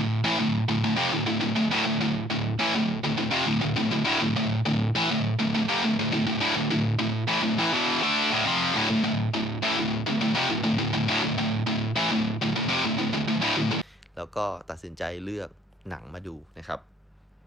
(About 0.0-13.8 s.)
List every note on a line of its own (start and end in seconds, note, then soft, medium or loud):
0.00 0.19 D2 medium
0.00 0.20 A2 medium
0.24 0.38 A2 medium
0.24 0.39 E3 medium
0.39 0.63 D2 medium
0.39 0.63 A2 medium
0.69 0.83 D2 medium
0.69 0.83 A2 medium
0.84 0.96 D2 medium
0.84 0.97 A2 medium
0.96 1.11 F2 medium
0.96 1.12 C3 medium
1.12 1.25 D2 medium
1.12 1.25 A2 medium
1.26 1.39 D2 medium
1.26 1.40 A2 medium
1.41 1.55 D2 medium
1.41 1.56 A2 medium
1.56 1.70 D2 medium
1.56 1.72 A2 medium
1.71 1.84 D2 loud
1.71 1.85 A2 loud
1.86 2.00 D2 medium
1.86 2.00 A2 medium
2.01 2.25 D2 medium
2.01 2.25 A2 medium
2.30 2.54 D2 medium
2.30 2.54 A2 medium
2.59 2.73 A2 medium
2.59 2.74 E3 medium
2.75 2.98 D2 medium
2.75 2.99 A2 medium
3.04 3.16 D2 medium
3.04 3.17 A2 medium
3.18 3.31 D2 medium
3.18 3.32 A2 medium
3.31 3.46 F2 medium
3.31 3.46 C3 medium
3.46 3.60 D2 medium
3.46 3.60 A2 medium
3.61 3.75 D2 medium
3.61 3.75 A2 medium
3.76 3.90 D2 medium
3.76 3.91 A2 medium
3.91 4.04 D2 medium
3.91 4.05 A2 medium
4.05 4.19 D2 loud
4.05 4.20 A2 loud
4.21 4.35 D2 medium
4.21 4.35 A2 medium
4.36 4.60 D2 medium
4.36 4.60 A2 medium
4.66 4.89 D2 medium
4.66 4.89 A2 medium
4.95 5.09 A2 medium
4.95 5.09 E3 loud
5.11 5.33 D2 medium
5.11 5.34 A2 medium
5.39 5.54 D2 medium
5.39 5.54 A2 medium
5.55 5.68 D2 medium
5.55 5.69 A2 medium
5.69 5.82 F2 medium
5.69 5.83 C3 loud
5.84 5.98 D2 medium
5.84 5.98 A2 medium
5.99 6.11 D2 medium
5.99 6.12 A2 medium
6.12 6.25 D2 medium
6.12 6.25 A2 medium
6.26 6.39 D2 medium
6.26 6.40 A2 medium
6.41 6.54 D2 medium
6.41 6.55 A2 loud
6.55 6.69 D2 medium
6.55 6.70 A2 medium
6.71 6.94 D2 medium
6.71 6.94 A2 medium
6.99 7.23 D2 medium
6.99 7.23 A2 medium
7.28 7.42 A2 medium
7.28 7.43 E3 medium
7.42 7.58 D2 medium
7.42 7.57 A2 medium
7.59 7.72 A2 medium
7.59 7.73 E3 loud
7.73 8.01 E2 medium
7.73 8.01 B2 medium
7.73 8.02 E3 medium
8.02 8.30 D3 medium
8.02 8.31 A3 medium
8.02 8.31 D4 medium
8.30 8.45 D2 medium
8.30 8.45 A2 medium
8.45 8.74 F2 medium
8.45 8.75 C3 medium
8.45 8.75 F3 loud
8.74 8.88 D2 medium
8.74 8.88 A2 loud
8.89 9.03 D2 medium
8.89 9.03 A2 medium
9.04 9.28 D2 medium
9.04 9.28 A2 medium
9.34 9.57 D2 medium
9.34 9.57 A2 medium
9.63 9.77 A2 medium
9.63 9.77 E3 medium
9.78 10.01 D2 medium
9.78 10.02 A2 medium
10.06 10.20 D2 medium
10.06 10.20 A2 medium
10.21 10.34 D2 medium
10.21 10.36 A2 medium
10.35 10.49 F2 medium
10.35 10.49 C3 loud
10.50 10.62 D2 medium
10.50 10.63 A2 medium
10.63 10.77 D2 medium
10.63 10.77 A2 medium
10.78 10.92 D2 medium
10.78 10.93 A2 medium
10.93 11.07 D2 medium
10.93 11.08 A2 medium
11.08 11.22 D2 medium
11.08 11.22 A2 loud
11.23 11.37 D2 medium
11.23 11.37 A2 medium
11.38 11.62 D2 medium
11.38 11.62 A2 medium
11.67 11.91 D2 medium
11.67 11.91 A2 medium
11.96 12.10 A2 medium
11.96 12.11 E3 loud
12.11 12.35 D2 medium
12.11 12.35 A2 medium
12.42 12.54 D2 medium
12.42 12.55 A2 medium
12.56 12.68 D2 medium
12.56 12.69 A2 medium
12.69 12.84 F2 medium
12.69 12.84 C3 medium
12.85 12.97 D2 medium
12.85 12.97 A2 medium
12.98 13.12 D2 medium
12.98 13.13 A2 medium
13.13 13.27 D2 medium
13.13 13.27 A2 medium
13.28 13.40 D2 medium
13.28 13.42 A2 medium
13.42 13.56 D2 loud
13.42 13.56 A2 loud
13.57 13.70 D2 medium
13.57 13.71 A2 medium
13.71 13.82 D2 medium
13.71 13.82 A2 medium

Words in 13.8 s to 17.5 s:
แล้วก็ตัดสินใจเลือกหนังมาดูนะครับ